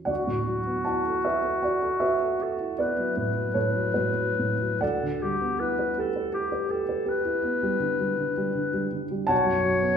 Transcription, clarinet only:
0.09 F#4
2.43 A4
2.80 B4
3.18 B4
4.82 A4
5.22 G4
5.60 B4
5.99 A4
6.34 G4
6.71 A4
7.09 B4
9.29 C#5

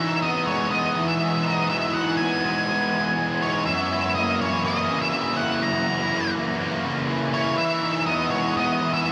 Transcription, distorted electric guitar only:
Already playing: E3 D#4
0.21 B3
0.45 G#3
0.70 B3
0.95 E3
1.20 G#3
1.44 D#4
1.71 E3
1.96 D#4
2.21 B3
2.44 G#3
2.69 B3
2.93 E3
3.17 G#3
3.42 D#4
3.66 F#2
3.91 E4
4.15 A#3
4.40 E3
4.65 A#3
4.90 C#3
5.14 E3
5.37 E4
5.64 F#2
5.88 E4
6.11 A#3
6.35 E3
6.59 A#3
6.84 C#3
7.07 E3
7.33 E4
7.58 E3
7.82 D#4
8.07 B3
8.32 G#3
8.56 B3
8.81 E3
9.04 G#3

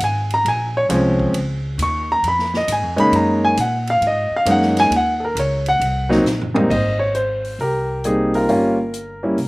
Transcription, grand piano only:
0.04 G#5
0.34 A#5
0.48 G#5
0.77 C#5
0.89 F3 G#3 C4 C#4
1.83 C#6
2.12 A#5
2.28 B5
2.57 D#5
2.72 G#5
2.96 G#3 A#3 C#4 D#4 B5
3.16 A#5
3.45 G#5
3.60 F#5
3.90 F5
4.07 D#5
4.36 F5
4.46 G#3 A#3 C#4 D#4
4.51 F#5
4.80 G#5
4.96 F#5
5.20 A4
5.25 A#4
5.39 C#5
5.69 F#5
6.09 F#3 A#3 C4 D#4
6.55 G#2 G3 A#3 C4 D#4
6.70 C5 D#5
6.99 C#5
7.15 C5
7.61 G4 A#4
8.05 G3 A#3 C4 D#4 G#4
8.35 F4 A#4
8.49 G3 A#3 C#4 F4
9.23 G3 A#3 C#4 E4

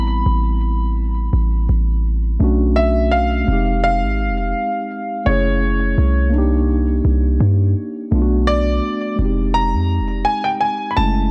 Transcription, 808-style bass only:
Already playing: A1
0.26 A1
1.33 A1
1.69 A1
2.40 B1
3.48 F1
4.03 G#1
4.29 F1
5.27 F#1
5.98 C2
7.05 C2
7.40 G2
8.12 B1
9.19 F1
9.74 F2
10.00 F1
10.98 F#1

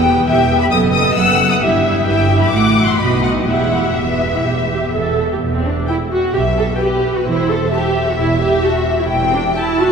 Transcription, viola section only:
0.07 B3 G4
0.29 B3 G4
0.51 B3 G4
0.73 B3 A4
0.95 B3 A4
1.18 B3 A4
1.40 B3 A4
1.63 E4 G4
1.86 E4 G4
2.08 E4 G4
2.31 E4 G4
2.53 E4 F#4
2.76 E4 F#4
3.01 D#4 F#4
3.24 D#4 F#4
3.48 E4 G4
3.72 E4 G4
3.97 B3
4.33 E4
4.46 G4
4.69 G4
4.94 A4
5.32 G4
5.54 C4
5.65 D4
5.89 E4
6.11 F#4
6.34 G4
6.57 A4
6.79 G4
7.16 F#4
7.27 E4
7.50 A4
7.73 G4
8.09 F#4
8.19 E4
8.42 G4
8.65 F#4
9.00 E4
9.22 C4
9.33 D4
9.55 E4
9.78 F#4

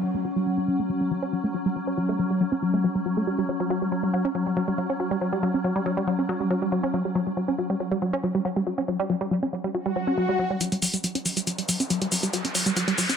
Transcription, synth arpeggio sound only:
0.03 F#3
0.14 A3
0.25 F#3
0.36 G3
0.46 F#3
0.58 C#4
0.68 F#3
0.79 A3
0.90 F#3
1.01 G3
1.11 F#3
1.23 C#4
1.33 F#3
1.44 A3
1.54 F#3
1.66 G3
1.76 F#3
1.87 C#4
1.98 F#3
2.09 A3
2.19 F#3
2.31 G3
2.41 F#3
2.52 C#4
2.62 F#3
2.74 A3
2.84 F#3
2.95 G3
3.06 F#3
3.17 A3
3.27 G3
3.38 G3
3.49 F#3
3.60 F#3
3.70 F#3
3.82 G3
3.92 F#3
4.03 G3
4.14 F#3
4.25 C#4
4.35 F#3
4.46 G3
4.57 F#3
4.68 G3
4.78 F#3
4.90 C#4
5.00 F#3
5.11 G3
5.21 F#3
5.33 G3
5.43 F#3
5.54 C#4
5.64 F#3
5.76 G3
5.86 F#3
5.97 G3
6.08 F#3
6.19 C#4
6.29 F#3
6.40 G3
6.51 F#3
6.62 G3
6.72 F#3
6.83 C#4
6.94 F#3
7.05 G3
7.16 F#3
7.27 G3
7.37 F#3
7.48 C#4
7.59 F#3
7.70 G3
7.80 F#3
7.92 G3
8.02 F#3
8.13 C#4
8.24 F#3
8.35 G3
8.45 F#3
8.56 G3
8.67 F#3
8.78 C#4
8.88 F#3
9.00 G3
9.10 F#3
9.21 G3
9.31 F#3
9.43 C#4
9.53 F#3
9.64 G3
9.74 F#3
9.86 G3
9.96 F#3
10.07 C#4
10.18 F#3
10.29 G3
10.39 F#3
10.50 G3
10.61 F#3
10.72 G3
10.82 F#3
10.94 G3
11.04 F#3
11.15 C#4
11.25 F#3
11.37 G3
11.47 F#3
11.58 G3
11.69 F#3
11.80 C#4
11.90 F#3
12.02 G3
12.12 F#3
12.23 G3
12.33 F#3
12.45 C#4
12.55 F#3
12.66 G3
12.77 F#3
12.88 G3
12.98 F#3
13.09 C#4

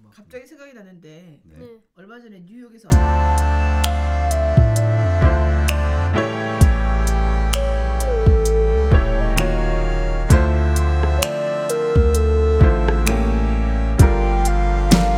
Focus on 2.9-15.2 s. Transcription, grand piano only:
Already playing: D3 C4 D4 F4 C5
5.21 D3 D4 E4 F4
5.25 C5
5.69 D5
6.14 A2 A3 E4 G4 G5
6.18 C#5
8.90 A2 A3 E4 G4
8.94 C#5
9.36 D#3 A#3 F4 F#4
9.40 C#5
10.29 D3 A3 E4 F4
10.33 C5
12.59 D3 A3 E4 F4
12.63 C5
13.05 A2 A3 C#4 G4
13.10 A#3
13.98 G3 D4 F4 A4
14.02 A#4
14.90 G3 D4 F4 A4
14.94 A#4

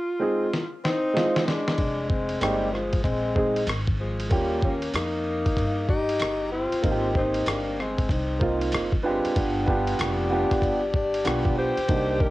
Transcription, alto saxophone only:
Already playing: F4
0.85 D#4
1.48 D4
2.10 C4
2.42 A#3
2.72 G#3
3.04 C4
4.00 G#3
4.32 A#3
4.63 C#4
4.95 D#4
5.90 G4
6.53 F4
7.17 D#4
7.49 D4
7.80 C4
8.12 D#4
9.07 C4
9.38 D4
9.69 F4
10.00 G4
10.95 G4
11.58 C5
12.21 A#4

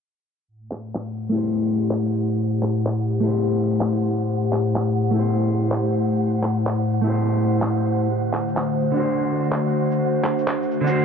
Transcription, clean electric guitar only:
1.29 A3 E4
1.35 G4 C5
3.20 A3 E4
3.26 G4 C5
5.11 A3 E4
5.16 G4 C5
7.02 A3 E4
7.07 G4 C5
8.92 D3 D4
8.97 F#4 C5
10.81 D3 D4
10.87 F#4 C5

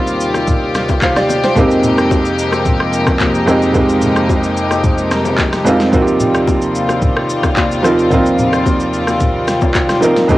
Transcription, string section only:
Already playing: D#2 C3 F4 G4
1.56 F2 G#3 A#3 D#4
5.93 D#2 G3 F4
10.29 F2 C3 G#3 A#3 D#4 G4

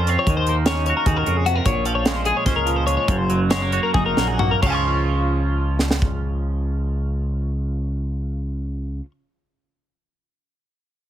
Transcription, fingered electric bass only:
Already playing: F2
0.27 D#2
1.06 D#2
1.27 F2
1.66 A#1
2.46 C#2
3.08 F#1
3.95 F#1
4.17 A#1
4.63 C#2

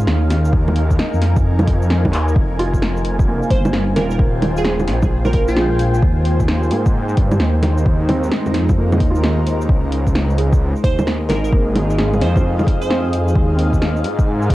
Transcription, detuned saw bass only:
0.07 D#2
1.13 F2
2.13 D#2
2.36 F1
3.50 G1
3.96 D#1
4.88 A#1
6.03 D#2
6.70 G#2
7.17 G2
7.40 D#2
8.46 F2
9.00 D#2
9.46 D#2
9.69 C#2
10.84 D#2
11.29 G#1
12.21 F2
13.35 D#2
14.04 G#2
14.50 G#2

